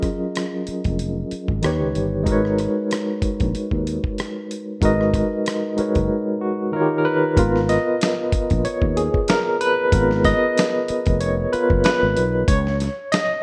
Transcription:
Already playing: F#3 C#4 F4 G#4 A#4 D#5
0.03 kick, cross-stick, closed hi-hat
0.35 cross-stick, closed hi-hat
0.67 muted fretless electric bass stroke, closed hi-hat
0.84 F1, kick, closed hi-hat
0.99 closed hi-hat
1.31 muted fretless electric bass stroke, closed hi-hat
1.48 G#1, kick
1.62 D#2 D#3 D#4 G4 B4, cross-stick, closed hi-hat
1.66 C#5
1.81 C#2
1.95 G1, closed hi-hat
2.23 G#1 G#3 D#4 F#4, kick, closed hi-hat
2.28 A#4 B4 C#5
2.45 cross-stick
2.58 cross-stick, closed hi-hat
2.91 cross-stick, closed hi-hat
3.22 muted fretless electric bass stroke, kick, closed hi-hat
3.40 A#1, kick, closed hi-hat
3.55 muted fretless electric bass stroke, closed hi-hat
3.71 D#2, kick
3.87 closed hi-hat
4.04 kick
4.18 cross-stick, closed hi-hat
4.51 closed hi-hat
4.81 G#1 G#3 D#4 F#4 A#4 B4, kick, closed hi-hat
4.85 D#5
5.01 cross-stick
5.14 kick, cross-stick, closed hi-hat
5.46 cross-stick, closed hi-hat
5.76 G#3 D#4 F#4 A#4 B4, muted fretless electric bass stroke, closed hi-hat
5.80 C#5
5.95 F#1, kick, closed hi-hat
6.41 F#4
6.72 D#3 D#4 F4 F#4 A#4
6.76 C#5
6.82 G4
6.98 A#4
7.05 B4
7.37 G#1 B3 F4 A#4, kick, closed hi-hat
7.56 snare
7.69 D#5, snare, closed hi-hat
8.01 snare, closed hi-hat
8.32 muted fretless electric bass stroke, kick, closed hi-hat
8.50 A#1, kick, closed hi-hat
8.65 C#5, closed hi-hat
8.82 D#2, kick
8.97 G#4, closed hi-hat
9.14 kick
9.28 A#4, snare, closed hi-hat
9.61 B4, closed hi-hat
9.92 G#1 B3 F4 A#4, kick, closed hi-hat
10.11 snare
10.24 D#5, kick, snare, closed hi-hat
10.58 snare, closed hi-hat
10.88 muted fretless electric bass stroke, closed hi-hat
11.06 F1, kick, closed hi-hat
11.20 C#5, closed hi-hat
11.53 B3 F4 A#4 B4, muted fretless electric bass stroke, closed hi-hat
11.70 F#1, kick
11.84 B4, snare, closed hi-hat
12.03 G#1
12.17 B1, closed hi-hat
12.48 C#2 C#5, kick, closed hi-hat
12.67 snare
12.80 snare, closed hi-hat
13.12 D#5, snare, closed hi-hat

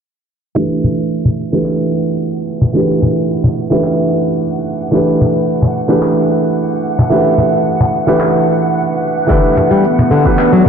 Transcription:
0.55 E3 A3 D4 G4 F#5
0.59 B4
0.84 cajon bass, cajon slap
1.25 cajon bass
1.52 E3 A3 D4 G4 B4
1.66 clap
2.62 cajon bass
2.73 E3 A3 D4 G4 B4
3.02 cajon bass, cajon slap
3.44 cajon bass, cajon slap
3.70 E3 A3 D4 G4 B4, cajon slap
3.84 clap
4.91 E3 A3 D4 G4 B4
5.21 cajon bass, cajon slap
5.62 cajon bass
5.88 E3 A3 D4 G4 B4
6.03 clap
6.99 cajon bass
7.10 E3 A3 D4 G4 B4
7.38 cajon bass, cajon slap
7.81 cajon bass, cajon slap
8.07 E3 A3 D4 G4 B4, cajon slap
8.20 clap
9.27 D3 E3 A3 B3 D4 G4, kick, shaker
9.31 B4
9.44 shaker
9.49 E4
9.57 cajon bass, cajon slap, shaker
9.71 G3 E5, shaker
9.84 shaker
9.91 D5
9.99 cajon bass
10.11 D3, shaker
10.25 E3 A3 D4 G4 B4, kick, shaker
10.39 clap, shaker
10.53 F#3

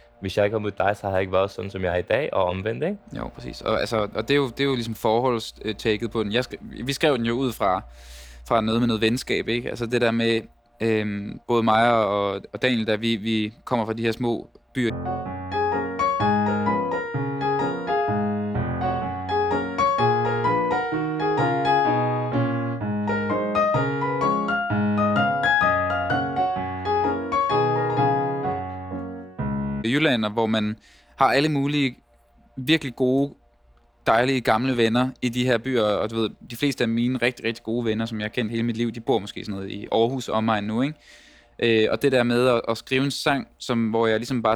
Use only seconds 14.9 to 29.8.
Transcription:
Already playing: F1 F2
15.05 F#4 C#5 F#5
15.25 F#2
15.52 G#4 G#5
15.72 F#3 A#3 C#4 A#4 A#5
15.99 C#5 C#6
16.20 G#2 G#4 G#5
16.46 A#4 A#5
16.66 F3 B3 C#4 B4 B5
16.91 A#4 A#5
17.14 C#3
17.41 G#4 G#5
17.59 F3 B3 C#4 A#4 A#5
17.87 G#4 F5 G#5
18.08 G#2
18.55 F1 F2
18.81 F#4 C#5 F#5
19.01 F#2
19.29 G#4 G#5
19.51 F#3 A#3 C#4 A#4 A#5
19.78 C#5 C#6
19.98 A#2 G#4 G#5
20.25 A#4 A#5
20.44 F3 A#3 D4 B4 B5
20.71 A#4 F#5 A#5
20.92 D#3 F#4
21.20 G#4 G#5
21.37 C#3 F4 A#4 A#5
21.65 G#4 G#5
21.85 B2 D#4
22.32 A#2 C#4
22.81 G#2
23.07 A#4 A#5
23.29 F#3 G#3 D#4 C5 C6
23.55 D#5 D#6
23.74 C#3 A#4 A#5
24.01 B4 B5
24.21 F3 G#3 C#4 C#5 C#6
24.48 F5 F6
24.70 G#2
24.98 D#5 D#6
25.16 C#3 B3 C#4 F5 F6
25.43 G#5 G#6
25.61 F#2 D#5 D#6
25.90 F5 F6
26.10 C#3 A#3 C#4 F#5 F#6
26.36 F#4 C#5 F#5
26.56 F#2
26.85 G#4 G#5
27.04 E3 A#3 C#4 A#4 A#5
27.32 C#5 C#6
27.50 B2 D#3 B3 D#4 G#4 G#5
27.76 A#4 A#5
27.90 A#5
27.96 C#3 F3 B3 D#4 G#4 F5 G#5
28.43 F#2 F#4 C#5 F#5
28.91 F#3 A#3 C#4
29.39 C#2

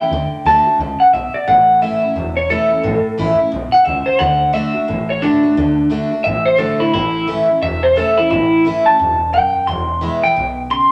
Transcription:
0.00 C#4 E4 G5
0.11 D2 D3
0.32 muted upright bass stroke
0.45 D2 D3 A3 D4 F#4 A5
0.66 D4 F#4, muted upright bass stroke
0.79 C#2 C#3
1.00 F#5, muted upright bass stroke
1.13 B1 B2 E5
1.34 D5, muted upright bass stroke
1.48 A1 A2 F#5
1.82 E3 A3 C#4 E4 E5
2.02 C#4 E4, muted upright bass stroke
2.15 E1 E2
2.37 C#5
2.50 E3 A3 C#4 E4 A4
2.70 C#4 E4, muted upright bass stroke
2.83 A1 A2
3.05 muted upright bass stroke
3.18 A1 E3 A3 C#4 E4
3.38 C#4 E4, muted upright bass stroke
3.52 B1 B2
3.72 F#5, muted upright bass stroke
3.85 C#2 C#3 E5
4.06 C5, muted upright bass stroke
4.19 D2 D3 F#5
4.53 D3 A3 D4 F#4 E5
4.74 D4 F#4, muted upright bass stroke
4.88 A1 A2
5.10 C#5
5.22 D3 A3 D4 F#4
5.43 D4 F#4, muted upright bass stroke
5.57 D2 D3
5.90 D3 A3 D4 F#4
6.11 D4 F#4, muted upright bass stroke
6.24 A1 A2 E5
6.45 C5
6.58 D3 A3 D4 F#4 A4
6.80 E4, muted upright bass stroke
6.94 A1 A2 E4
7.27 E3 A3 C#4 E4
7.49 C#4 E4, muted upright bass stroke
7.62 E1 E2 E5
7.83 C5
7.96 E3 A3 C#4 E4 A4
8.17 C#4 E4, muted upright bass stroke
8.30 A1 A2 E4
8.65 E3 A3 C#4 E4
8.85 C#4 E4 A5, muted upright bass stroke
8.99 E1 G2
9.33 F#2 G5
9.56 muted upright bass stroke
9.67 E1 E2 C6
10.01 E3 G#3 B3 E4
10.23 B3 E4 G5, muted upright bass stroke
10.36 B1 B2
10.70 C#3 C6

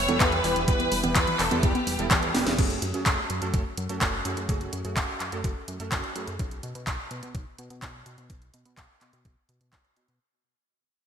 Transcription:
Already playing: B4 C#5 E5 G5 E6
0.08 E1 E3 G3 B3 E4 A4, closed hi-hat, high conga
0.20 E2 B3 B4, kick, clap, closed hi-hat
0.32 E3, closed hi-hat
0.44 E1 E3 G3 B3 E4 G4, open hi-hat
0.56 E1 E3, closed hi-hat
0.68 E2 E3 G3 B3 E4 G4 B4 F#6, kick, closed hi-hat
0.80 B3, closed hi-hat
0.92 E1 G3, open hi-hat
1.04 E1 E3 G3 B3 E4 G4, closed hi-hat, high conga
1.16 E2 B3 B4, kick, clap, closed hi-hat
1.27 E3, closed hi-hat
1.39 E1 E3 A4, clap, open hi-hat
1.51 E1 E3 G3 B3 E4 A4, closed hi-hat, high conga
1.63 E2 E3 G4, kick, closed hi-hat
1.75 B3, closed hi-hat, high conga
1.87 E1 G3, open hi-hat
1.99 E1 E3 G3 B3 E4 A4, closed hi-hat
2.11 E2 B3, kick, clap, closed hi-hat
2.23 E3, closed hi-hat
2.35 E1 E3 G3 B3 E4 G4, snare, open hi-hat, high conga
2.47 E1 E3, snare, closed hi-hat
2.58 F#1 A3 C#4 F#4 G#4, kick, closed hi-hat, crash
2.70 closed hi-hat
2.82 F#2, closed hi-hat
2.94 F#2 A3 C#4 F#4 G#4, closed hi-hat
3.06 F#1, kick, clap, closed hi-hat
3.30 F#2, closed hi-hat
3.42 F#2 A3 C#4 F#4 A4, closed hi-hat
3.54 F#1, kick, closed hi-hat
3.77 F#2, closed hi-hat
3.89 F#2 A3 C#4 F#4 A4, closed hi-hat
4.01 F#1, kick, clap, closed hi-hat
4.25 F#2 A3 C#4 F#4 G#4, closed hi-hat
4.37 F#2, closed hi-hat
4.49 F#1 A3 C#4 F#4 G#4, kick, closed hi-hat
4.61 closed hi-hat
4.73 F#2, closed hi-hat
4.85 F#2 A3 C#4 F#4 G#4, closed hi-hat
4.97 F#1, kick, clap, closed hi-hat
5.20 F#2, clap, closed hi-hat
5.32 F#2 A3 C#4 F#4 A4, closed hi-hat
5.44 F#1, kick, closed hi-hat
5.68 F#2, closed hi-hat
5.80 F#2 A3 C#4 F#4 A4, closed hi-hat
5.92 F#1, kick, clap, closed hi-hat
6.04 closed hi-hat
6.16 F#2 A3 C#4 F#4 G#4, closed hi-hat
6.27 F#2, closed hi-hat
6.39 B1, kick, closed hi-hat
6.51 closed hi-hat
6.63 B2, closed hi-hat
6.75 B2, closed hi-hat
6.87 B1, kick, clap, closed hi-hat
7.11 B2, closed hi-hat
7.23 B2, closed hi-hat
7.35 B1, kick, closed hi-hat
7.58 B2, closed hi-hat
7.70 B2, closed hi-hat
7.82 B1, kick, clap, closed hi-hat
8.06 B2, closed hi-hat
8.18 B2, closed hi-hat
8.30 B1, kick, closed hi-hat
8.42 closed hi-hat
8.54 B2, closed hi-hat
8.65 B2, closed hi-hat
8.77 B1, kick, clap, closed hi-hat
9.01 B2, clap, closed hi-hat
9.13 B2, closed hi-hat
9.25 B1, kick, closed hi-hat
9.49 B2, closed hi-hat
9.61 B2, closed hi-hat
9.73 B1, kick, clap, closed hi-hat
9.85 closed hi-hat
9.96 B2, closed hi-hat
10.08 B2, closed hi-hat

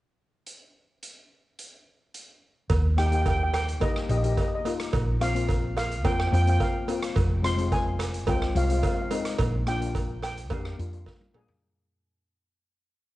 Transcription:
0.46 closed hi-hat
1.03 closed hi-hat
1.59 closed hi-hat
2.14 closed hi-hat
2.70 D#2, kick, closed hi-hat, cowbell
2.97 A#3 D#4 G4 G5, cross-stick, closed hi-hat
3.06 G5
3.11 A#3 D#4 G4 G5, closed hi-hat
3.22 G5
3.26 G5, kick, closed hi-hat, cowbell
3.37 G5
3.43 G5
3.54 G5, cross-stick, closed hi-hat, cowbell
3.69 closed hi-hat
3.80 A#1 A#3 D#4 G4 D#5, kick, closed hi-hat, cowbell
3.96 cross-stick
4.09 A#1 A#3 D#4 G4 D#5, closed hi-hat
4.18 D#5
4.23 A#3 D#4 G4 D#5, closed hi-hat
4.32 D#5
4.37 D#5, kick, closed hi-hat, cowbell
4.48 D#5
4.55 D#5
4.65 A#3 D#4 F4, closed hi-hat, cowbell
4.80 cross-stick, closed hi-hat
4.93 A#1, kick, closed hi-hat, cowbell
5.20 A#3 C4 F4 F5, cross-stick, closed hi-hat
5.34 A#3 C4 F4, closed hi-hat
5.49 kick, closed hi-hat, cowbell
5.77 F5, cross-stick, closed hi-hat, cowbell
5.92 closed hi-hat
6.04 F2 A#3 C4 F4 G5, kick, closed hi-hat, cowbell
6.12 G5
6.19 G5, cross-stick
6.27 A#3 G5
6.32 F2 C4 F4 G5, closed hi-hat
6.42 G5
6.46 A#3 C4 F4 G5, closed hi-hat
6.60 F5, kick, closed hi-hat, cowbell
6.88 A#3 C4 F4, closed hi-hat, cowbell
7.03 cross-stick, closed hi-hat
7.16 F1, kick, closed hi-hat, cowbell
7.43 G#3 C4 F4 C6, cross-stick, closed hi-hat
7.57 G#3 C4 F4, closed hi-hat
7.72 G#5, kick, closed hi-hat, cowbell
7.99 cross-stick, closed hi-hat, cowbell
8.14 closed hi-hat
8.27 C2 G#3 C4 F4 G5, kick, closed hi-hat, cowbell
8.42 cross-stick
8.55 C2 G#3 C4 F4 F5, closed hi-hat
8.64 G#3 F5
8.69 C4 F4 F5, closed hi-hat
8.79 F5, cowbell
8.83 F5, kick, closed hi-hat
8.95 F5
9.02 F5
9.10 G#3 C4 D#4, closed hi-hat, cowbell
9.25 cross-stick, closed hi-hat
9.38 A#1, kick, closed hi-hat, cowbell
9.67 A#3 D4 F4 G5, cross-stick, closed hi-hat
9.80 A#3 D4 F4, closed hi-hat
9.95 kick, closed hi-hat, cowbell
10.22 G5, cross-stick, closed hi-hat, cowbell
10.37 closed hi-hat
10.50 F2 A#3 D4 G4 F5, kick, closed hi-hat, cowbell
10.65 cross-stick
10.78 F2 A#3 D4 F4, closed hi-hat
10.92 A#3 D4 F4, closed hi-hat
11.06 kick, snare, cowbell
11.21 high tom
11.33 A#3 D4 G#4, mid tom, cowbell
11.48 floor tom

